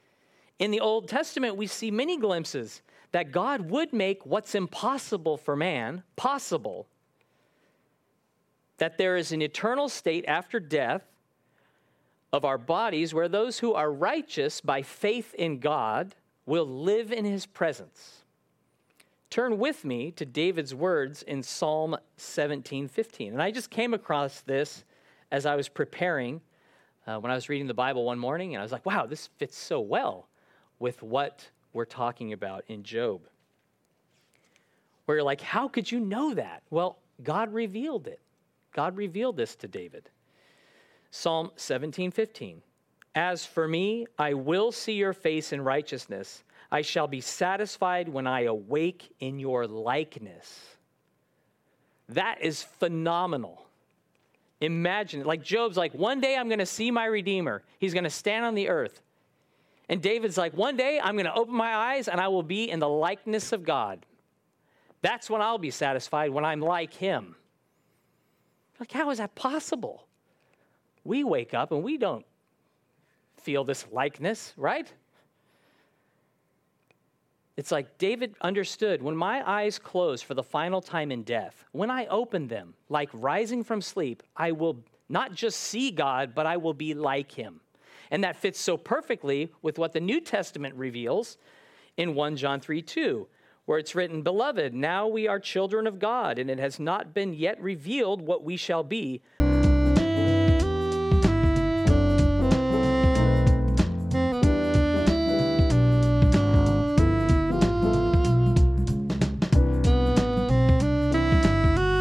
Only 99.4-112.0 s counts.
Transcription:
Already playing: C2 E3 C4 D4 B4
99.52 shaker
99.63 kick, closed hi-hat, high conga, low conga, shaker
99.83 E3 C4 D4 C5, snare, shaker
99.95 G2 E4, snare, closed hi-hat, shaker
100.14 E3 C4 D4 A4, shaker
100.24 B4, open hi-hat, low conga, shaker
100.48 muted upright bass stroke, kick, shaker
100.59 E2 G4, closed hi-hat, shaker
100.81 shaker
100.92 closed hi-hat, shaker
101.11 kick, high conga, shaker
101.22 G1, snare, closed hi-hat, shaker
101.27 E4
101.43 kick, shaker
101.56 closed hi-hat, low conga, shaker
101.75 muted upright bass stroke, shaker
101.85 F#1 F#3 C4 E4 A4, kick, closed hi-hat, shaker
101.89 D4
102.09 shaker
102.18 kick, closed hi-hat, high conga, low conga, shaker
102.38 F#3 C4 E4 B4, shaker
102.51 C2, snare, closed hi-hat, shaker
102.69 F#3 C4 E4 A4, shaker
102.83 snare, open hi-hat, low conga, shaker
103.03 kick, shaker
103.14 B1 A3 C4 D#4 A#4, closed hi-hat, shaker
103.24 B4
103.36 shaker
103.47 kick, closed hi-hat, shaker
103.68 high conga, shaker
103.77 F2, snare, closed hi-hat, shaker
104.00 shaker
104.11 C4, closed hi-hat, low conga, shaker
104.31 B3, muted upright bass stroke, shaker
104.41 E2 G3 D4 E4 B4, kick, closed hi-hat, shaker
104.63 shaker
104.74 kick, closed hi-hat, high conga, low conga, shaker
104.93 G3 D4 E4 D5, snare, shaker
105.06 D2 E4, snare, closed hi-hat, shaker
105.26 F#3 D4 E4 B4, shaker
105.32 G3
105.39 open hi-hat, low conga, shaker
105.59 muted upright bass stroke, kick, shaker
105.70 B1 D4, closed hi-hat, shaker
105.92 shaker
106.03 closed hi-hat, shaker
106.22 kick, high conga, shaker
106.32 G#1 D4, snare, closed hi-hat, shaker
106.54 kick, shaker
106.66 closed hi-hat, low conga, shaker
106.86 muted upright bass stroke, shaker
106.96 G1 F3 B3 E4 A4, kick, closed hi-hat, shaker
107.19 shaker
107.29 kick, closed hi-hat, low conga, shaker
107.49 F3 B3 E4 F4 G4, shaker
107.61 A1, snare, closed hi-hat, shaker
107.81 F3 B3 A4 E5, high conga, shaker
107.93 snare, closed hi-hat, low conga, shaker
108.13 muted upright bass stroke, kick, shaker
108.24 B1, closed hi-hat, high conga, shaker
108.46 high conga, shaker
108.56 C2, kick, closed hi-hat, shaker
108.78 high conga, shaker
108.87 C#2, closed hi-hat, shaker
109.10 snare, shaker
109.21 snare, closed hi-hat, low conga, shaker
109.41 muted upright bass stroke, snare, shaker
109.52 C2 C3 E3 D4 B4, kick, closed hi-hat, shaker
109.73 shaker
109.84 B3, kick, closed hi-hat, shaker
110.06 snare, shaker
110.16 A1, snare, closed hi-hat, shaker
110.37 high conga, shaker
110.48 B1 C4, open hi-hat, low conga, shaker
110.68 kick, shaker
110.80 C2 D4, closed hi-hat, high conga, shaker
111.02 shaker
111.11 E3 C4 D4 E4, closed hi-hat, shaker
111.32 muted upright bass stroke, kick, high conga, shaker
111.43 G1, snare, closed hi-hat, shaker
111.64 kick, shaker
111.76 F#4, closed hi-hat, low conga, shaker
111.97 shaker

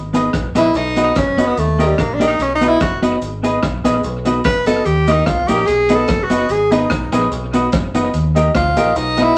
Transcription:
Already playing: G#1
0.13 B3 D#4 G#4 B4 D#5, closed hi-hat, cabasa
0.33 B1, kick, cross-stick, closed hi-hat, cabasa
0.55 A#1 B3 D#4 E4 G#4 B4 D#5, cross-stick, closed hi-hat, cabasa
0.74 B1 D#4, closed hi-hat, cabasa
0.96 B3 D#4 F#4 B4 D#5, closed hi-hat, cabasa
1.04 D#4
1.15 F#1 C#4, kick, cross-stick, closed hi-hat, cabasa
1.37 B3 D#4 F#4 B4 D#5, closed hi-hat, cabasa
1.46 B3
1.57 D#2 A3, closed hi-hat, cabasa
1.79 A#3 D#4 G4 A#4 D#5, closed hi-hat, cabasa
1.86 G3
1.98 A#1 A#3, kick, cross-stick, closed hi-hat, cabasa
2.14 D4
2.20 A#3 D#4 G4 A#4 D#5, closed hi-hat, cabasa
2.27 D#4
2.39 B1 C#4, closed hi-hat, cabasa
2.55 D#4
2.61 B3 D#4 F#4 B4 D#5, closed hi-hat, cabasa
2.69 E4
2.80 F#1 F#4, kick, cross-stick, closed hi-hat, cabasa
3.02 B3 D#4 F#4 B4 D#5, closed hi-hat, cabasa
3.22 G#1, muted clean electric guitar stroke, closed hi-hat, cabasa
3.43 B3 D#4 G#4 B4 D#5, closed hi-hat, cabasa
3.63 B1, kick, cross-stick, closed hi-hat, cabasa
3.84 A#1 B3 D#4 G#4 B4 D#5, cross-stick, closed hi-hat, cabasa
4.03 B1, closed hi-hat, cabasa
4.25 B3 D#4 F#4 B4 D#5, closed hi-hat, cabasa
4.44 F#1 B4, kick, cross-stick, closed hi-hat, cabasa
4.66 B3 D#4 F#4 A4 B4 D#5, closed hi-hat, cabasa
4.85 D#2 G4, closed hi-hat, cabasa
5.07 A#3 D#4 G4 A#4 D#5, closed hi-hat, cabasa
5.12 D#4
5.26 C2 F4, kick, cross-stick, closed hi-hat, cabasa
5.48 A#1 A#3 D#4 G4 A#4 D#5, closed hi-hat, cabasa
5.66 B1 G#4, closed hi-hat, cabasa
5.89 B3 D#4 F#4 B4 D#5, closed hi-hat, cabasa
5.95 A4
6.08 F#1, kick, cross-stick, closed hi-hat, cabasa
6.23 F#4
6.30 B3 D#4 F#4 B4 D#5, closed hi-hat, cabasa
6.49 G#1 G#4, muted clean electric guitar stroke, closed hi-hat, cabasa
6.71 B3 D#4 G#4 B4 D#5, closed hi-hat, cabasa
6.90 B1, kick, cross-stick, closed hi-hat, cabasa
7.12 A#1 B3 D#4 G#4 B4 D#5, cross-stick, closed hi-hat, cabasa
7.31 B1, closed hi-hat, cabasa
7.53 B3 D#4 F#4 B4 D#5, closed hi-hat, cabasa
7.72 F#1, kick, cross-stick, closed hi-hat, cabasa
7.94 B3 D#4 F#4 B4 D#5, closed hi-hat, cabasa
8.13 D#2, closed hi-hat, cabasa
8.35 A#3 D#4 G4 A#4 D#5, closed hi-hat, cabasa
8.55 D2 F4, kick, cross-stick, closed hi-hat, cabasa
8.76 A#1 A#3 D#4 G4 A#4 D#5, closed hi-hat, cabasa
8.96 B1 D#4, closed hi-hat, cabasa
9.17 B3 D#4 F#4 B4 D#5, closed hi-hat, cabasa
9.23 E4

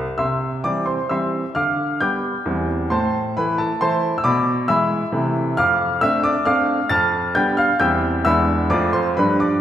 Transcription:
0.18 C3 E5 C6 E6
0.64 E3 G3 C4 D5 D6
0.86 C5 C6
1.09 E3 G3 C4 E5 C6 E6
1.55 D3 F5 D6 F6
2.01 G3 B3 G5 D6 G6
2.46 E2 E3 G3 C4
2.90 A2 C5 A5 C6
3.37 E3 A3 E4 B4 B5
3.58 A4 A5
3.81 E3 A3 E4 C5 A5 C6
4.18 E6
4.24 B2 D5 B5 D6
4.68 E3 G#3 E4 E5 B5 E6
5.12 C3 E3 A3 E4
5.57 F2 F5 D6 F6
6.01 A3 C4 D4 E5 E6
6.24 D5 D6
6.45 A3 C4 D4 F5 D6 F6
6.89 F2 A5 F6 A6
7.35 G3 B3 D4 G5 G6
7.57 F5 F6
7.80 E2 G3 C4 E4 G5 E6 G6
8.25 E2 G#3 B3 D4 E5 B5 E6
8.70 F2 F3 A3 F4 D5 D6
8.93 C5 C6
9.17 G2 F3 G3 D4 B4 B5
9.40 D5 D6

